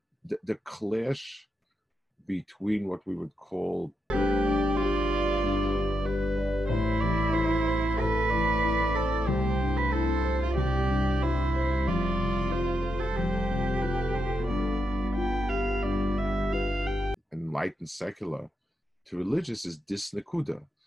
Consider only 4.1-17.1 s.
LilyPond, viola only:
\new Staff \with { instrumentName = "Viola" } { \time 4/4 \key g \mixolydian \tempo 4 = 92 b'8 d''8 d''2 b'4 | c''8 d''8 c''4 a'8 d''4. | c''4 c''4 d''4 c''8 c''8 | d''4 c''2 b'8 c''8 |
d''4 g''8 f''8 d''8 e''8 f''8 g''8 | }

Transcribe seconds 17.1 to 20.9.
enlightened secular to religious is this nakuda,